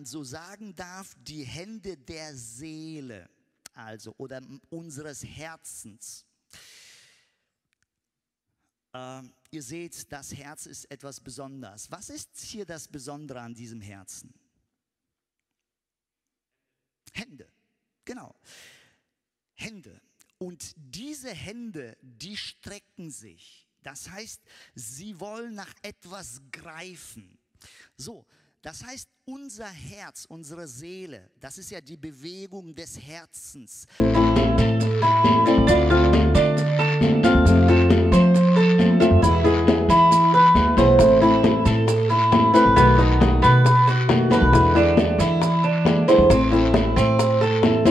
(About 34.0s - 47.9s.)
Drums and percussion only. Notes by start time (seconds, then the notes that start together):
34.14 high conga, maracas
34.36 high conga, short guiro, maracas
34.58 high conga, short guiro, maracas
34.80 high conga, long guiro, maracas
35.02 high conga, maracas
35.24 high conga, short guiro, maracas
35.47 short guiro, maracas
35.69 high conga, long guiro, maracas
35.91 high conga, maracas
36.13 high conga, short guiro, maracas
36.35 short guiro, maracas
36.57 high conga, long guiro, maracas
36.79 high conga, maracas
37.01 high conga, short guiro, maracas
37.23 high conga, short guiro, maracas
37.45 high conga, long guiro, maracas
37.69 high conga, maracas
37.90 high conga, short guiro, maracas
38.12 short guiro, maracas
38.34 high conga, long guiro, maracas
38.57 high conga, maracas
38.78 high conga, short guiro, maracas
39.01 high conga, short guiro, maracas
39.23 high conga, long guiro, maracas
39.45 high conga, maracas
39.67 high conga, short guiro, maracas
39.89 short guiro, maracas
40.11 high conga, long guiro, maracas
40.34 high conga, maracas
40.55 high conga, short guiro, maracas
40.77 high conga, short guiro, maracas
40.99 high bongo, long guiro, maracas
41.22 high conga, maracas
41.43 high bongo, high conga, short guiro, maracas
41.66 high conga, short guiro, maracas
41.88 high bongo, high conga, long guiro, maracas
42.10 high conga, maracas
42.32 high bongo, low bongo, high conga, short guiro, maracas
42.55 short guiro, maracas
42.77 high bongo, high conga, long guiro, maracas
42.99 high bongo, high conga, maracas
43.20 high bongo, high conga, short guiro, maracas
43.42 high bongo, short guiro, maracas
43.65 high bongo, high conga, long guiro, maracas
43.88 high bongo, high conga, maracas
44.09 high bongo, low bongo, high conga, short guiro, maracas
44.31 high conga, short guiro, maracas
44.54 high bongo, high conga, long guiro, maracas
44.76 high conga, maracas
44.97 high bongo, high conga, short guiro, maracas
45.19 high conga, short guiro, maracas
45.42 high bongo, high conga, long guiro, maracas
45.64 high conga, maracas
45.85 high bongo, low bongo, high conga, short guiro, maracas
46.08 short guiro, maracas
46.30 high bongo, high conga, long guiro, maracas
46.52 high bongo, high conga, maracas
46.74 high bongo, high conga, short guiro, maracas
46.97 high bongo, short guiro, maracas
47.19 high bongo, high conga, long guiro, maracas
47.41 high bongo, high conga, maracas
47.63 high bongo, low bongo, high conga, short guiro, maracas
47.85 high conga, short guiro, maracas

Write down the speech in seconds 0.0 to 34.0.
so sagen darf, die Hände der Seele, also oder unseres Herzens. Äh, ihr seht, das Herz ist etwas Besonderes. Was ist hier das Besondere an diesem Herzen? Hände, genau. Hände. Und diese Hände, die strecken sich. Das heißt, sie wollen nach etwas greifen. So, das heißt, unser Herz, unsere Seele, das ist ja die Bewegung des Herzens.